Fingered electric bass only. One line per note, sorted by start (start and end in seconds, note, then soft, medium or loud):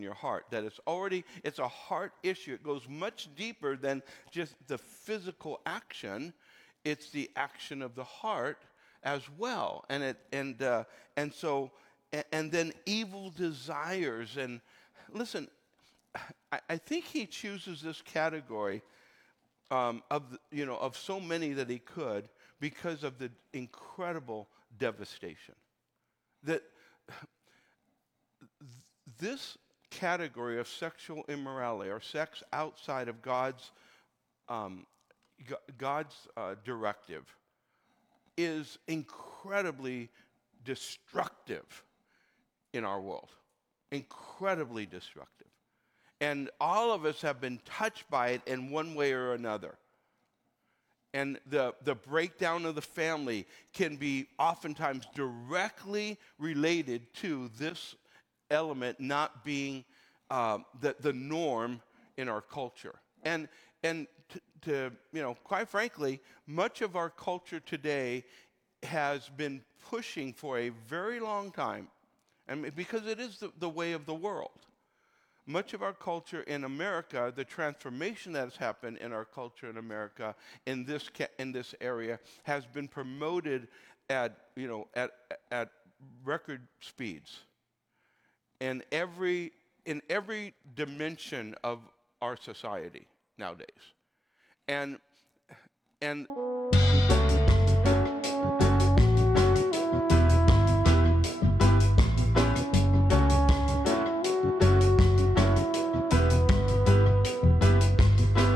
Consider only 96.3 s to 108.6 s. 96.73 97.08 F#1 medium
97.10 97.45 C#2 medium
97.48 98.01 F#1 medium
98.61 98.96 F#1 loud
98.98 99.33 A1 medium
99.36 99.54 F#1 medium
100.12 100.48 E1 medium
100.48 100.83 G1 medium
100.86 101.21 E1 medium
101.43 101.60 F#1 medium
101.61 101.96 G1 medium
101.99 102.52 A1 loud
102.73 103.08 F#1 loud
103.12 103.83 C#2 medium
104.62 104.97 F#1 medium
104.99 105.34 F#1 medium
105.37 105.55 F#1 medium
106.12 106.47 E1 medium
106.49 106.84 G1 medium
106.87 107.22 G1 medium
107.43 107.61 E1 medium
107.62 107.97 F#1 medium
107.99 108.52 G1 medium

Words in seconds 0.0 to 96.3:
your heart. That it's already, it's a heart issue. It goes much deeper than just the physical action. It's the action of the heart as well. And, it, and, uh, and so, and, then evil desires. And listen, I, I think he chooses this category um, of, you know, of so many that he could because of the incredible devastation. That this category of sexual immorality or sex outside of God's, um, God's uh, directive is incredibly destructive in our world. Incredibly destructive. And all of us have been touched by it in one way or another. And the, the breakdown of the family can be oftentimes directly related to this element not being uh, the, the norm in our culture. And, and to, to, you know, quite frankly, much of our culture today has been pushing for a very long time, and because it is the, the way of the world. Much of our culture in America, the transformation that has happened in our culture in America in this, in this area has been promoted at, you know, at, at record speeds. And every, in every dimension of our society nowadays and, and